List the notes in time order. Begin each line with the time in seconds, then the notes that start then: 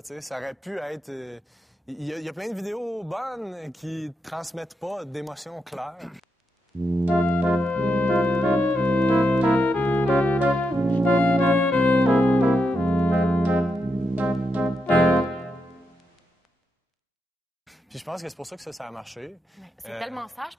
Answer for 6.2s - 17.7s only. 6.75 F2
7.08 G#3 F4 F5
7.42 G#3 F4 C5
7.76 C2 G#3
8.08 G#3 F4
8.42 G#3 D#4 F4 C#5
8.76 C2 E4 C5
9.09 A#3 E4
9.43 A#3 E4 A#4
9.74 C#2 F4 G#4
10.06 C#4 F4 G4
10.40 C#4 F4
10.72 A#1 C#4
11.06 C#4 F4 F5
11.38 C#4 F4 C#5
11.72 C2 C4 C5
12.06 A#3 E4 G#4
12.41 A#3 E4 G4
12.75 F2 G#3 F4
13.11 G#3 C4
13.45 G#3 C4
13.82 C2
14.17 G#3 C4
14.55 G#3 C4
14.88 F1 F3 G#3 C4 F4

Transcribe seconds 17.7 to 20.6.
Puis je pense que c'est pour ça que ça, ça a marché. C'est Euh, tellement sage.